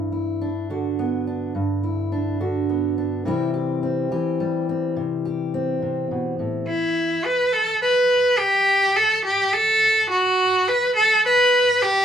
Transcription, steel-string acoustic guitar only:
Already playing: G2 E3 E4
0.12 E4
0.41 D4
0.70 D3 F#4
0.99 B3
1.27 D4
1.55 G2
1.83 E4
2.12 D4
2.40 D3 F#4
2.69 B3
2.98 D4
3.25 C3 E3 G3 C4 E4
3.54 G4
3.83 C4
4.11 E3 G4
4.40 G3
4.69 C4
4.96 C3
5.25 G4
5.54 C4
5.82 C3
6.11 B2
6.39 A2

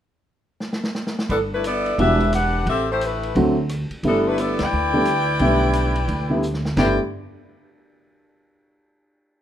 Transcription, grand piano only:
1.99 E3 G3 B3 D4 F#4
3.36 D3 F#3 A3 C4 F#4
4.04 D3 G3 A3 B3 E4
4.93 D3 G3 A3 B3 D4
5.41 D3 G3 A3 B3 E4
6.30 D3 G3 A3 B3 E4
6.78 D3 G3 A3 B3 E4

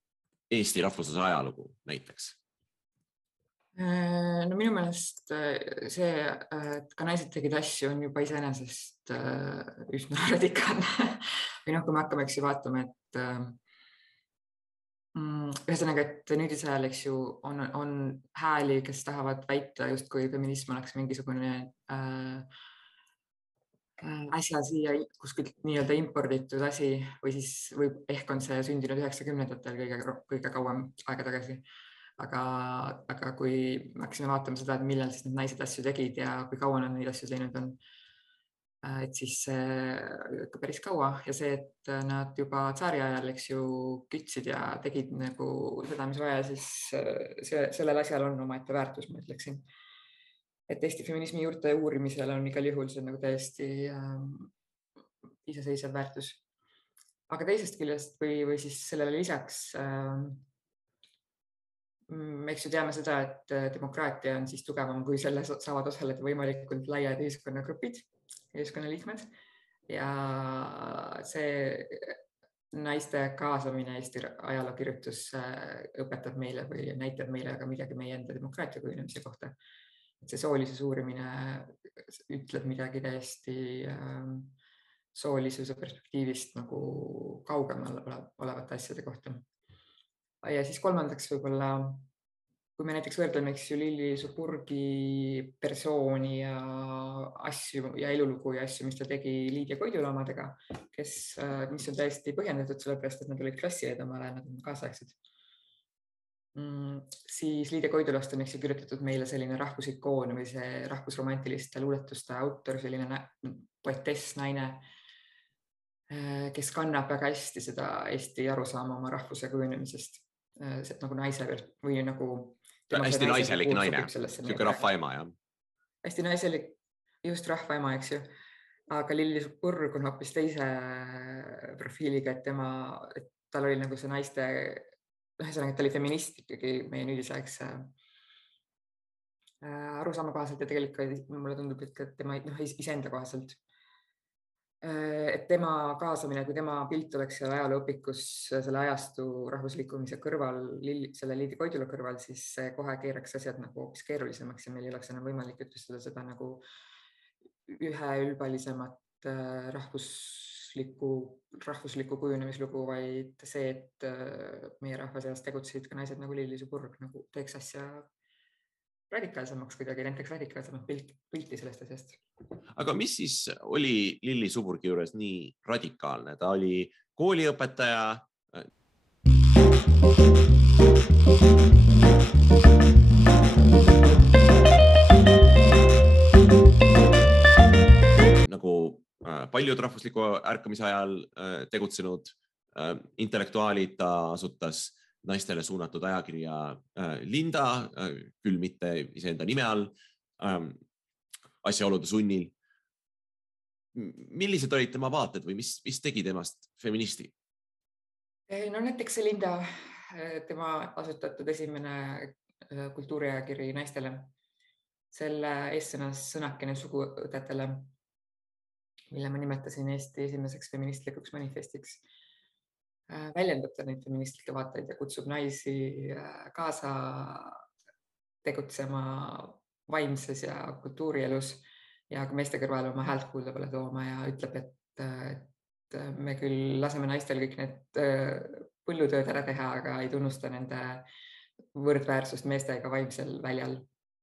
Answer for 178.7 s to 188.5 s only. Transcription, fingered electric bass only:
179.26 C2
179.87 D#2
180.18 D#2
180.48 C2
181.10 D#2
181.41 D#2
181.71 A#1
182.34 D2
182.64 D2
182.95 A#1
183.56 D2
183.88 D2
184.18 C2
184.81 D#2
185.11 G2
185.42 C2
186.03 D#2
186.34 G2
186.65 A#1
187.26 D2
187.57 F2
187.88 A#1

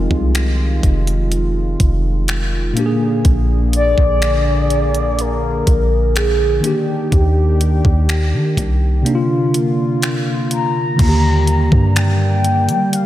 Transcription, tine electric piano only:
Already playing: F3 C4 D#4 G4 G#4
2.74 A#2 A#3
2.78 D4 G4
2.86 G#4
6.61 D#3 A#3 D4
6.67 G4
9.03 C3 A#3 D4
9.09 D#4
9.15 F4
10.96 D3 D#3 A#3
11.02 F4
11.09 G4

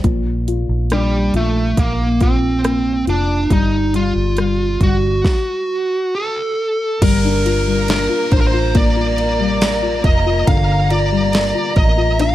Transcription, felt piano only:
0.04 A#2
0.48 F4
0.91 D4
1.35 F4
1.78 A#3
2.21 F4
2.64 A#3
3.07 F4
3.51 G3
3.94 G3
4.38 G3
4.81 G3
7.02 G3
7.24 D4
7.46 F4
7.67 G3
7.88 D4
8.09 F4
8.32 D4
8.53 F4
8.75 A#3
8.96 F4
9.39 G3
9.82 F4
10.26 F4
10.47 D3
10.91 F4
11.12 G3
11.55 F4
11.97 F4
12.19 D4

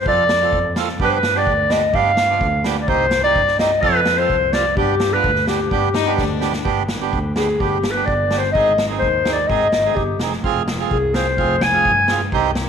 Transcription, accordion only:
0.06 C4 F4 A4
0.41 C4 F4 A4
0.76 C4 F4 A4
1.00 B3 D4 G4
1.35 B3 D4 G4
1.69 B3 D4 G4
1.93 B3 D4 G4
2.28 B3 D4 F4
2.64 B3 D4 G4
2.88 C4 D#4 G4
3.23 C4 D#4 G4
3.59 C4 D#4 G4
3.82 C4 F4 A4
4.19 C4 F4 A4
4.54 C4 F4 G4
4.77 B3 D4 G4
5.13 B3 D4 F4
5.47 B3 D4 G4
5.70 B3 D4 G4
6.05 B3 D4 G4
6.40 B3 D4 G4
6.64 B3 D4 G4
7.01 B3 D4 G4
7.35 B3 D4 G4
7.59 B3 D4 G4
7.95 B3 D4 G4
8.30 B3 D4 G4
8.54 C4 D#4 G#4
8.89 C4 D#4 G#4
9.25 C4 D#4 G#4
9.49 C4 D#4 G#4
9.84 C4 D#4 G#4
10.21 C4 D#4 G#4
10.44 C4 F4 G#4
10.78 C4 F4 G#4
11.14 C4 F4 G#4
11.37 C4 F4 G#4
11.72 C4 F4 G#4
12.08 C4 F4 G#4
12.32 C4 D#4 G4

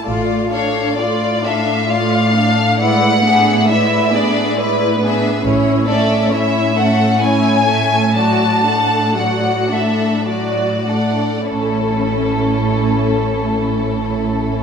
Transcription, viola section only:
0.05 A3 F4
0.51 D4
0.98 A3 F4
1.44 D4
1.90 A3 F4
2.35 D4
2.80 G#3 E4
3.25 B3 D4
3.69 G#3 E4
4.12 B3 D4
4.57 G#3 E4
5.01 B3 D4
5.45 C#4 E4
5.87 A3 C#4
6.32 C#4 E4
6.77 A3 C#4
7.23 C#4 E4
7.70 A3 C#4
8.17 F#3 F#4
8.66 A3 D4
9.17 F#3 F#4
9.71 A3 D4
10.28 F#3 F#4
10.90 A3 D4
11.49 A3 C#4

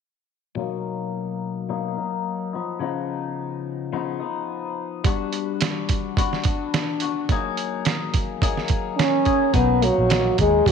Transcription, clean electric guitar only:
0.56 B2 F#3 A#3 D#4
1.69 B2 F#3 A#3 D#4
1.97 F#3 A#3 D#4
2.53 F3 B3 D#4
2.79 C#3 F3 B3 D#4
3.92 C#3 F3 B3 D#4
4.20 F3 B3 D#4
5.04 G3 B3 D4 F#4
6.17 G3 B3 D4 F#4
6.45 B3 D4 F#4
7.02 B3 D4 F#4
7.29 F#3 A#3 D#4 G#4
8.42 F#3 A#3 D#4 G#4
9.25 A#3 D#4 G#4
9.54 B2 F#3 A#3 D#4
9.82 F#3 A#3 D#4
10.09 B2 F#3 A#3 D#4
10.37 F#3 A#3 D#4
10.66 B2 F#3 A#3 D#4

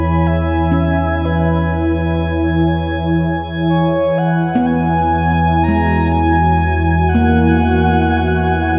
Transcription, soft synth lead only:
Already playing: B5
0.27 E5
1.25 B4
3.70 C#5
4.18 F#5
4.66 G#5
5.64 A#5
6.12 G#5
7.09 F#5

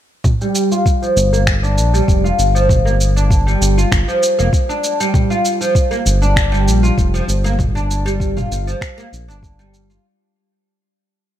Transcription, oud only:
0.41 G3
0.72 F4
1.02 F3
1.33 A#3
1.63 D4
1.94 G3
2.24 F4
2.55 F3
2.85 A#3
3.16 D4
3.47 G3
3.78 F4
4.08 F3
4.39 A#3
4.69 D4
5.00 G3
5.30 F4
5.61 F3
5.91 A#3
6.22 D4
6.52 G3
6.83 F4
7.14 F3
7.44 A#3
7.75 D4
8.06 G3
8.37 F4
8.67 F3
8.98 A#3
9.28 D4
9.59 G3
9.90 F4

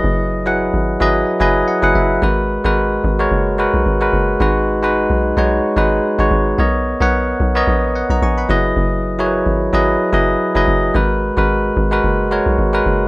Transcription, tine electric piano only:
Already playing: F#3 E4 G#4 B4 D#5
0.46 F#3 E4 G#4 B4 F#5
1.00 F#3 E4 G#4 B4 D#5
1.40 F#3 E4 G#4 B4 D#5 G#5
1.68 F#5
1.82 F#3 E4 G#4 B4 F#5
1.95 E5
2.22 G#3 F#4 A#4 B4
2.64 G#3 F#4 A#4 B4
3.19 G#3 F#4 A#4 C#5
3.58 G#3 F#4 A#4 B4
4.01 G#3 F#4 A#4 B4
4.40 G#3 D#4 F#4 B4
4.82 G#3 D#4 F#4 B4
5.37 G#3 D#4 F#4 C#5
5.76 G#3 D#4 F#4 B4
6.19 G#3 D#4 F#4 C#5
6.58 B3 A#4 C#5 D#5
7.01 B3 A#4 C#5 F#5
7.55 B3 A#4 C#5 D#5
7.95 C#5 F#5
8.10 D#5 A#5
8.23 G#5 C#6
8.38 F#5 B5
8.49 F#3 E4 G#4 B4 D#5
9.19 F#3 E4 G#4 A#4 C#5
9.26 B4
9.73 F#3 E4 G#4 B4 D#5
10.12 F#3 E4 G#4 B4 D#5
10.55 F#3 E4 G#4 B4 D#5
10.94 G#3 F#4 A#4 B4
11.37 G#3 F#4 A#4 B4
11.91 G#3 F#4 A#4 B4
12.31 G#3 F#4 A#4 C#5
12.73 G#3 F#4 A#4 B4

